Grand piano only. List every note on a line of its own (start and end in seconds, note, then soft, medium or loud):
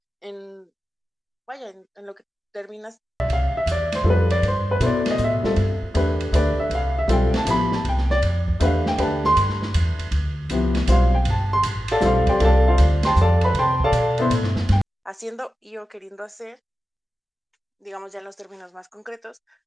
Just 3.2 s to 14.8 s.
3.20 3.30 E5 medium
3.33 3.56 F5 medium
3.57 3.69 E5 medium
3.72 3.94 D5 medium
3.95 4.06 C5 medium
4.04 4.27 G3 medium
4.04 4.28 C4 soft
4.04 4.28 F4 medium
4.04 4.28 A4 medium
4.10 4.32 B4 medium
4.31 4.43 D5 medium
4.48 4.70 C5 medium
4.71 4.82 B4 medium
4.80 5.39 B2 medium
4.80 5.40 E4 medium
4.80 5.40 A4 medium
4.80 5.40 C5 medium
4.86 5.08 D5 medium
5.10 5.21 D#5 medium
5.24 5.57 E5 medium
5.43 5.55 G3 medium
5.43 5.56 C4 medium
5.43 5.56 F4 medium
5.43 5.56 A4 medium
5.94 6.31 A3 medium
5.94 6.32 D4 medium
5.94 6.32 G4 medium
5.94 6.33 B4 medium
6.33 6.91 A3 medium
6.33 6.91 D4 soft
6.33 6.91 G4 medium
6.33 6.92 B4 medium
6.33 6.59 D5 medium
6.60 6.71 E5 medium
6.75 6.97 F5 medium
6.98 7.10 E5 medium
7.08 7.31 G3 medium
7.08 7.32 C4 medium
7.08 7.32 F4 medium
7.08 7.32 A4 medium
7.12 7.35 G5 medium
7.37 7.48 A5 medium
7.45 7.69 F3 medium
7.45 7.69 B3 medium
7.45 7.69 E4 medium
7.45 7.70 G4 medium
7.51 7.73 B5 loud
7.74 7.85 A5 medium
7.89 8.11 G5 medium
8.11 8.18 D5 medium
8.60 8.83 A3 medium
8.60 8.83 D4 medium
8.60 8.84 G4 medium
8.60 8.84 B4 medium
8.65 8.87 F5 medium
8.88 8.99 G5 medium
8.98 10.04 A3 medium
8.98 10.05 D4 medium
8.98 10.05 G4 medium
8.98 10.05 B4 medium
9.02 9.25 A5 medium
9.26 9.37 C6 loud
10.50 10.73 F3 medium
10.50 10.73 B3 medium
10.50 10.74 E4 medium
10.50 10.74 G4 medium
10.88 11.11 G3 medium
10.88 11.11 C4 medium
10.88 11.11 F4 medium
10.88 11.11 C5 medium
10.92 11.15 F5 medium
11.14 11.26 G5 medium
11.30 11.53 A5 medium
11.53 11.60 C6 loud
11.91 12.00 A4 medium
11.91 12.03 D5 medium
11.91 12.03 F5 medium
11.91 12.03 A5 medium
12.00 12.38 G3 medium
12.00 12.39 C4 medium
12.00 12.04 F4 medium
12.00 12.40 A4 medium
12.05 12.28 F4 medium
12.05 12.28 C5 medium
12.05 12.28 D5 medium
12.05 12.28 F5 medium
12.29 12.41 G4 medium
12.29 12.41 C5 medium
12.29 12.41 D5 medium
12.29 12.41 G5 medium
12.40 13.46 G3 medium
12.40 13.47 C4 medium
12.40 12.67 F4 medium
12.40 12.43 A4 medium
12.44 12.67 A4 medium
12.44 12.67 D5 medium
12.44 12.66 F5 medium
12.44 12.67 A5 loud
12.68 13.02 F4 medium
12.68 13.03 C5 medium
12.68 13.03 D5 medium
12.68 13.02 F5 medium
13.05 13.17 C5 medium
13.05 13.17 G5 medium
13.05 13.17 A5 medium
13.05 13.17 C6 loud
13.21 13.44 A4 medium
13.21 13.43 D5 medium
13.21 13.44 F5 medium
13.21 13.44 A5 medium
13.44 13.56 B4 medium
13.44 13.55 B5 medium
13.59 13.81 C5 medium
13.59 13.81 G5 medium
13.59 13.81 A5 medium
13.59 13.81 C6 medium
13.84 14.18 A4 medium
13.84 14.18 D5 medium
13.84 14.18 F5 medium
13.84 14.18 A5 loud
14.19 14.30 B3 medium
14.19 14.30 E4 medium
14.19 14.30 A4 medium
14.19 14.31 C5 medium
14.72 14.82 G5 medium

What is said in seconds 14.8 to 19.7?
haciendo y o queriendo hacer, digamos ya en los términos más concretos,